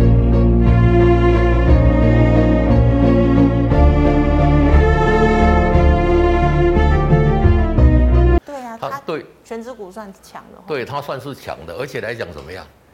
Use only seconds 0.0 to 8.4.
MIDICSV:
0, 0, Header, 1, 13, 480
1, 0, Start_track
1, 0, Tempo, 677966
1, 1186, Time_signature, 6, 3, 24, 8
1, 5933, End_track
2, 0, Start_track
2, 0, Title_t, "Violin section"
2, 0, Program_c, 0, 48
2, 4, Note_on_c, 0, 73, 43
2, 60, Note_off_c, 0, 73, 0
2, 241, Note_on_c, 0, 73, 46
2, 298, Note_off_c, 0, 73, 0
2, 473, Note_on_c, 0, 73, 49
2, 529, Note_off_c, 0, 73, 0
2, 716, Note_on_c, 0, 73, 45
2, 773, Note_off_c, 0, 73, 0
2, 957, Note_on_c, 0, 73, 48
2, 1014, Note_off_c, 0, 73, 0
2, 1191, Note_on_c, 0, 73, 55
2, 1248, Note_off_c, 0, 73, 0
2, 1431, Note_on_c, 0, 73, 47
2, 1487, Note_off_c, 0, 73, 0
2, 1670, Note_on_c, 0, 73, 49
2, 1726, Note_off_c, 0, 73, 0
2, 1911, Note_on_c, 0, 73, 52
2, 1968, Note_off_c, 0, 73, 0
2, 2160, Note_on_c, 0, 73, 54
2, 2217, Note_off_c, 0, 73, 0
2, 2385, Note_on_c, 0, 73, 55
2, 2442, Note_off_c, 0, 73, 0
2, 2635, Note_on_c, 0, 77, 59
2, 2691, Note_off_c, 0, 77, 0
2, 2874, Note_on_c, 0, 77, 54
2, 2930, Note_off_c, 0, 77, 0
2, 3116, Note_on_c, 0, 77, 54
2, 3172, Note_off_c, 0, 77, 0
2, 3352, Note_on_c, 0, 77, 58
2, 3408, Note_off_c, 0, 77, 0
2, 3595, Note_on_c, 0, 77, 55
2, 3651, Note_off_c, 0, 77, 0
2, 3830, Note_on_c, 0, 77, 51
2, 3887, Note_off_c, 0, 77, 0
2, 4068, Note_on_c, 0, 77, 55
2, 4125, Note_off_c, 0, 77, 0
2, 4303, Note_on_c, 0, 77, 43
2, 4360, Note_off_c, 0, 77, 0
2, 4549, Note_on_c, 0, 77, 42
2, 4605, Note_off_c, 0, 77, 0
2, 4792, Note_on_c, 0, 77, 41
2, 4849, Note_off_c, 0, 77, 0
2, 5028, Note_on_c, 0, 77, 40
2, 5085, Note_off_c, 0, 77, 0
2, 5278, Note_on_c, 0, 77, 40
2, 5335, Note_off_c, 0, 77, 0
2, 5507, Note_on_c, 0, 75, 44
2, 5563, Note_off_c, 0, 75, 0
2, 5761, Note_on_c, 0, 75, 38
2, 5818, Note_off_c, 0, 75, 0
2, 5933, End_track
3, 0, Start_track
3, 0, Title_t, "Violin section"
3, 0, Program_c, 1, 48
3, 228, Note_on_c, 1, 70, 46
3, 284, Note_off_c, 1, 70, 0
3, 475, Note_on_c, 1, 70, 49
3, 531, Note_off_c, 1, 70, 0
3, 703, Note_on_c, 1, 70, 45
3, 760, Note_off_c, 1, 70, 0
3, 948, Note_on_c, 1, 70, 46
3, 1004, Note_off_c, 1, 70, 0
3, 1183, Note_on_c, 1, 70, 52
3, 1240, Note_off_c, 1, 70, 0
3, 1433, Note_on_c, 1, 70, 48
3, 1489, Note_off_c, 1, 70, 0
3, 1670, Note_on_c, 1, 70, 46
3, 1727, Note_off_c, 1, 70, 0
3, 1908, Note_on_c, 1, 70, 53
3, 1965, Note_off_c, 1, 70, 0
3, 2144, Note_on_c, 1, 70, 49
3, 2200, Note_off_c, 1, 70, 0
3, 2391, Note_on_c, 1, 70, 52
3, 2448, Note_off_c, 1, 70, 0
3, 2620, Note_on_c, 1, 69, 64
3, 2677, Note_off_c, 1, 69, 0
3, 2873, Note_on_c, 1, 69, 55
3, 2929, Note_off_c, 1, 69, 0
3, 3121, Note_on_c, 1, 69, 53
3, 3178, Note_off_c, 1, 69, 0
3, 3362, Note_on_c, 1, 69, 62
3, 3419, Note_off_c, 1, 69, 0
3, 3611, Note_on_c, 1, 69, 52
3, 3668, Note_off_c, 1, 69, 0
3, 3838, Note_on_c, 1, 69, 53
3, 3895, Note_off_c, 1, 69, 0
3, 4080, Note_on_c, 1, 69, 53
3, 4137, Note_off_c, 1, 69, 0
3, 4327, Note_on_c, 1, 69, 46
3, 4384, Note_off_c, 1, 69, 0
3, 4566, Note_on_c, 1, 69, 42
3, 4623, Note_off_c, 1, 69, 0
3, 4808, Note_on_c, 1, 69, 46
3, 4864, Note_off_c, 1, 69, 0
3, 5036, Note_on_c, 1, 69, 38
3, 5092, Note_off_c, 1, 69, 0
3, 5279, Note_on_c, 1, 69, 39
3, 5336, Note_off_c, 1, 69, 0
3, 5513, Note_on_c, 1, 71, 44
3, 5570, Note_off_c, 1, 71, 0
3, 5767, Note_on_c, 1, 71, 40
3, 5824, Note_off_c, 1, 71, 0
3, 5933, End_track
4, 0, Start_track
4, 0, Title_t, "Cello section"
4, 0, Program_c, 2, 48
4, 0, Note_on_c, 2, 58, 76
4, 440, Note_off_c, 2, 58, 0
4, 471, Note_on_c, 2, 65, 79
4, 1188, Note_on_c, 2, 63, 79
4, 1189, Note_off_c, 2, 65, 0
4, 1907, Note_off_c, 2, 63, 0
4, 1910, Note_on_c, 2, 61, 81
4, 2624, Note_on_c, 2, 62, 87
4, 2628, Note_off_c, 2, 61, 0
4, 3331, Note_off_c, 2, 62, 0
4, 3347, Note_on_c, 2, 69, 97
4, 4066, Note_off_c, 2, 69, 0
4, 4070, Note_on_c, 2, 65, 81
4, 4774, Note_off_c, 2, 65, 0
4, 4784, Note_on_c, 2, 69, 71
4, 4902, Note_off_c, 2, 69, 0
4, 4908, Note_on_c, 2, 67, 65
4, 5023, Note_on_c, 2, 69, 62
4, 5027, Note_off_c, 2, 67, 0
4, 5142, Note_off_c, 2, 69, 0
4, 5144, Note_on_c, 2, 67, 57
4, 5262, Note_on_c, 2, 65, 63
4, 5265, Note_off_c, 2, 67, 0
4, 5384, Note_off_c, 2, 65, 0
4, 5391, Note_on_c, 2, 64, 58
4, 5506, Note_on_c, 2, 63, 60
4, 5508, Note_off_c, 2, 64, 0
4, 5741, Note_off_c, 2, 63, 0
4, 5744, Note_on_c, 2, 65, 64
4, 5933, Note_off_c, 2, 65, 0
4, 5933, End_track
5, 0, Start_track
5, 0, Title_t, "French horn section"
5, 0, Program_c, 3, 60
5, 0, Note_on_c, 3, 61, 63
5, 2596, Note_off_c, 3, 61, 0
5, 2630, Note_on_c, 3, 62, 68
5, 2630, Note_on_c, 3, 65, 73
5, 5253, Note_off_c, 3, 62, 0
5, 5253, Note_off_c, 3, 65, 0
5, 5510, Note_on_c, 3, 63, 50
5, 5513, Note_on_c, 3, 59, 52
5, 5933, Note_off_c, 3, 59, 0
5, 5933, Note_off_c, 3, 63, 0
5, 5933, End_track
6, 0, Start_track
6, 0, Title_t, "Synth pluck"
6, 0, Program_c, 4, 84
6, 0, Note_on_c, 4, 61, 60
6, 131, Note_off_c, 4, 61, 0
6, 230, Note_on_c, 4, 65, 60
6, 373, Note_off_c, 4, 65, 0
6, 472, Note_on_c, 4, 58, 80
6, 614, Note_off_c, 4, 58, 0
6, 709, Note_on_c, 4, 65, 59
6, 852, Note_off_c, 4, 65, 0
6, 949, Note_on_c, 4, 61, 60
6, 1092, Note_off_c, 4, 61, 0
6, 1190, Note_on_c, 4, 58, 84
6, 1333, Note_off_c, 4, 58, 0
6, 1435, Note_on_c, 4, 61, 57
6, 1576, Note_off_c, 4, 61, 0
6, 1664, Note_on_c, 4, 65, 55
6, 1809, Note_off_c, 4, 65, 0
6, 1907, Note_on_c, 4, 58, 79
6, 2050, Note_off_c, 4, 58, 0
6, 2152, Note_on_c, 4, 65, 64
6, 2294, Note_off_c, 4, 65, 0
6, 2388, Note_on_c, 4, 61, 56
6, 2532, Note_off_c, 4, 61, 0
6, 2629, Note_on_c, 4, 50, 84
6, 2772, Note_off_c, 4, 50, 0
6, 2866, Note_on_c, 4, 53, 60
6, 3010, Note_off_c, 4, 53, 0
6, 3108, Note_on_c, 4, 57, 56
6, 3252, Note_off_c, 4, 57, 0
6, 3350, Note_on_c, 4, 50, 85
6, 3493, Note_off_c, 4, 50, 0
6, 3591, Note_on_c, 4, 57, 61
6, 3733, Note_off_c, 4, 57, 0
6, 3833, Note_on_c, 4, 53, 60
6, 3975, Note_off_c, 4, 53, 0
6, 4066, Note_on_c, 4, 50, 80
6, 4210, Note_off_c, 4, 50, 0
6, 4308, Note_on_c, 4, 53, 53
6, 4451, Note_off_c, 4, 53, 0
6, 4542, Note_on_c, 4, 57, 52
6, 4687, Note_off_c, 4, 57, 0
6, 4785, Note_on_c, 4, 50, 73
6, 4930, Note_off_c, 4, 50, 0
6, 5026, Note_on_c, 4, 57, 54
6, 5170, Note_off_c, 4, 57, 0
6, 5265, Note_on_c, 4, 53, 55
6, 5409, Note_off_c, 4, 53, 0
6, 5505, Note_on_c, 4, 59, 78
6, 5649, Note_off_c, 4, 59, 0
6, 5748, Note_on_c, 4, 63, 55
6, 5891, Note_off_c, 4, 63, 0
6, 5933, End_track
7, 0, Start_track
7, 0, Title_t, "Viola section"
7, 0, Program_c, 5, 48
7, 222, Note_on_c, 5, 53, 46
7, 279, Note_off_c, 5, 53, 0
7, 458, Note_on_c, 5, 53, 47
7, 515, Note_off_c, 5, 53, 0
7, 698, Note_on_c, 5, 53, 47
7, 754, Note_off_c, 5, 53, 0
7, 941, Note_on_c, 5, 53, 47
7, 998, Note_off_c, 5, 53, 0
7, 1185, Note_on_c, 5, 53, 52
7, 1242, Note_off_c, 5, 53, 0
7, 1420, Note_on_c, 5, 53, 49
7, 1477, Note_off_c, 5, 53, 0
7, 1664, Note_on_c, 5, 53, 48
7, 1721, Note_off_c, 5, 53, 0
7, 1900, Note_on_c, 5, 53, 51
7, 1957, Note_off_c, 5, 53, 0
7, 2135, Note_on_c, 5, 53, 52
7, 2192, Note_off_c, 5, 53, 0
7, 2380, Note_on_c, 5, 53, 54
7, 2436, Note_off_c, 5, 53, 0
7, 2620, Note_on_c, 5, 53, 58
7, 2677, Note_off_c, 5, 53, 0
7, 2858, Note_on_c, 5, 53, 55
7, 2915, Note_off_c, 5, 53, 0
7, 3099, Note_on_c, 5, 53, 58
7, 3155, Note_off_c, 5, 53, 0
7, 3345, Note_on_c, 5, 53, 53
7, 3402, Note_off_c, 5, 53, 0
7, 3582, Note_on_c, 5, 53, 54
7, 3639, Note_off_c, 5, 53, 0
7, 3821, Note_on_c, 5, 53, 49
7, 3878, Note_off_c, 5, 53, 0
7, 4057, Note_on_c, 5, 53, 49
7, 4114, Note_off_c, 5, 53, 0
7, 4297, Note_on_c, 5, 53, 47
7, 4354, Note_off_c, 5, 53, 0
7, 4533, Note_on_c, 5, 53, 42
7, 4590, Note_off_c, 5, 53, 0
7, 4773, Note_on_c, 5, 53, 43
7, 4830, Note_off_c, 5, 53, 0
7, 5020, Note_on_c, 5, 53, 41
7, 5076, Note_off_c, 5, 53, 0
7, 5261, Note_on_c, 5, 53, 38
7, 5318, Note_off_c, 5, 53, 0
7, 5505, Note_on_c, 5, 54, 41
7, 5562, Note_off_c, 5, 54, 0
7, 5748, Note_on_c, 5, 54, 39
7, 5805, Note_off_c, 5, 54, 0
7, 5933, End_track
8, 0, Start_track
8, 0, Title_t, "Trombone section"
8, 0, Program_c, 6, 61
8, 0, Note_on_c, 6, 46, 60
8, 0, Note_on_c, 6, 53, 62
8, 2596, Note_off_c, 6, 46, 0
8, 2596, Note_off_c, 6, 53, 0
8, 2631, Note_on_c, 6, 53, 64
8, 2635, Note_on_c, 6, 45, 71
8, 5254, Note_off_c, 6, 53, 0
8, 5256, Note_off_c, 6, 45, 0
8, 5505, Note_on_c, 6, 47, 49
8, 5509, Note_on_c, 6, 54, 52
8, 5933, Note_off_c, 6, 47, 0
8, 5933, Note_off_c, 6, 54, 0
8, 5933, End_track
9, 0, Start_track
9, 0, Title_t, "Analog synth bass"
9, 0, Program_c, 7, 38
9, 0, Note_on_c, 7, 46, 62
9, 136, Note_off_c, 7, 46, 0
9, 241, Note_on_c, 7, 58, 55
9, 380, Note_off_c, 7, 58, 0
9, 477, Note_on_c, 7, 46, 80
9, 618, Note_off_c, 7, 46, 0
9, 719, Note_on_c, 7, 58, 58
9, 859, Note_off_c, 7, 58, 0
9, 962, Note_on_c, 7, 46, 60
9, 1101, Note_off_c, 7, 46, 0
9, 1197, Note_on_c, 7, 46, 81
9, 1337, Note_off_c, 7, 46, 0
9, 1437, Note_on_c, 7, 46, 61
9, 1578, Note_off_c, 7, 46, 0
9, 1675, Note_on_c, 7, 58, 56
9, 1816, Note_off_c, 7, 58, 0
9, 1912, Note_on_c, 7, 46, 85
9, 2054, Note_off_c, 7, 46, 0
9, 2148, Note_on_c, 7, 58, 61
9, 2291, Note_off_c, 7, 58, 0
9, 2389, Note_on_c, 7, 46, 63
9, 2532, Note_off_c, 7, 46, 0
9, 2629, Note_on_c, 7, 38, 82
9, 2772, Note_off_c, 7, 38, 0
9, 2870, Note_on_c, 7, 38, 60
9, 3013, Note_off_c, 7, 38, 0
9, 3109, Note_on_c, 7, 50, 56
9, 3252, Note_off_c, 7, 50, 0
9, 3348, Note_on_c, 7, 38, 89
9, 3491, Note_off_c, 7, 38, 0
9, 3589, Note_on_c, 7, 50, 58
9, 3732, Note_off_c, 7, 50, 0
9, 3832, Note_on_c, 7, 38, 59
9, 3974, Note_off_c, 7, 38, 0
9, 4066, Note_on_c, 7, 38, 76
9, 4210, Note_off_c, 7, 38, 0
9, 4310, Note_on_c, 7, 38, 57
9, 4453, Note_off_c, 7, 38, 0
9, 4547, Note_on_c, 7, 50, 56
9, 4691, Note_off_c, 7, 50, 0
9, 4787, Note_on_c, 7, 38, 75
9, 4931, Note_off_c, 7, 38, 0
9, 5027, Note_on_c, 7, 50, 51
9, 5171, Note_off_c, 7, 50, 0
9, 5268, Note_on_c, 7, 38, 57
9, 5411, Note_off_c, 7, 38, 0
9, 5507, Note_on_c, 7, 47, 75
9, 5651, Note_off_c, 7, 47, 0
9, 5749, Note_on_c, 7, 47, 55
9, 5892, Note_off_c, 7, 47, 0
9, 5933, End_track
10, 0, Start_track
10, 0, Title_t, "Double bass section"
10, 0, Program_c, 8, 48
10, 0, Note_on_c, 8, 34, 63
10, 385, Note_off_c, 8, 34, 0
10, 470, Note_on_c, 8, 34, 59
10, 1103, Note_off_c, 8, 34, 0
10, 1192, Note_on_c, 8, 34, 66
10, 1824, Note_off_c, 8, 34, 0
10, 1906, Note_on_c, 8, 34, 66
10, 2541, Note_off_c, 8, 34, 0
10, 2627, Note_on_c, 8, 38, 77
10, 3261, Note_off_c, 8, 38, 0
10, 3348, Note_on_c, 8, 38, 69
10, 3982, Note_off_c, 8, 38, 0
10, 4067, Note_on_c, 8, 38, 65
10, 4702, Note_off_c, 8, 38, 0
10, 4785, Note_on_c, 8, 38, 49
10, 5420, Note_off_c, 8, 38, 0
10, 5509, Note_on_c, 8, 35, 51
10, 5933, Note_off_c, 8, 35, 0
10, 5933, End_track
11, 0, Start_track
11, 0, Title_t, "Sub bass"
11, 0, Program_c, 10, 38
11, 0, Note_on_c, 10, 34, 65
11, 2627, Note_on_c, 10, 26, 68
11, 2638, Note_off_c, 10, 34, 0
11, 5500, Note_on_c, 10, 35, 59
11, 5510, Note_off_c, 10, 26, 0
11, 5933, Note_off_c, 10, 35, 0
11, 5933, End_track
12, 0, Start_track
12, 0, Title_t, "Impact"
12, 0, Program_c, 11, 103
12, 0, Note_on_c, 11, 60, 55
12, 1187, Note_off_c, 11, 60, 0
12, 5933, End_track
13, 0, Start_track
13, 0, Title_t, "Taiko and cinematic ensemble drums"
13, 472, Note_on_c, 9, 41, 66
13, 543, Note_off_c, 9, 41, 0
13, 1191, Note_on_c, 9, 41, 90
13, 1261, Note_off_c, 9, 41, 0
13, 1910, Note_on_c, 9, 41, 66
13, 1981, Note_off_c, 9, 41, 0
13, 2630, Note_on_c, 9, 41, 91
13, 2701, Note_off_c, 9, 41, 0
13, 3348, Note_on_c, 9, 41, 70
13, 3419, Note_off_c, 9, 41, 0
13, 4067, Note_on_c, 9, 41, 84
13, 4138, Note_off_c, 9, 41, 0
13, 4790, Note_on_c, 9, 48, 64
13, 4861, Note_off_c, 9, 48, 0
13, 5030, Note_on_c, 9, 47, 76
13, 5101, Note_off_c, 9, 47, 0
13, 5270, Note_on_c, 9, 43, 80
13, 5341, Note_off_c, 9, 43, 0
13, 5507, Note_on_c, 9, 41, 83
13, 5577, Note_off_c, 9, 41, 0
13, 5933, End_track
0, 0, End_of_file